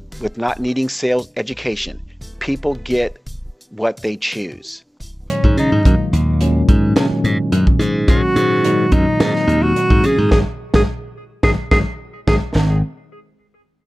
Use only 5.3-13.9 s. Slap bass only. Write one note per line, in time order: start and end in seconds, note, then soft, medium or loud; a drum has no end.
5.44 5.56 G#2 medium
5.57 5.70 C#3 medium
5.72 5.84 G#2 medium
5.86 5.98 F#2 medium
6.13 6.62 D#2 medium
6.68 6.93 G#2 medium
6.96 7.09 C#3 medium
7.11 muted slap bass stroke soft
7.24 7.37 G#2 medium
7.52 7.65 F#2 loud
7.79 8.04 G#2 loud
8.08 8.21 G#2 medium
8.36 8.85 G#2 medium
8.92 9.05 F#2 medium
9.20 9.33 G#2 loud
9.47 9.72 D#2 medium
9.91 10.02 G#2 medium
10.04 10.17 C#3 medium
10.18 10.30 G#2 medium
10.32 10.43 G#1 loud
10.74 10.84 G#1 medium
11.44 11.55 G#1 loud
11.72 11.83 G#1 loud
12.28 12.38 G#1 loud
12.55 12.81 G#1 medium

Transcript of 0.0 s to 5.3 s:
with not needing sales education people get what they choose.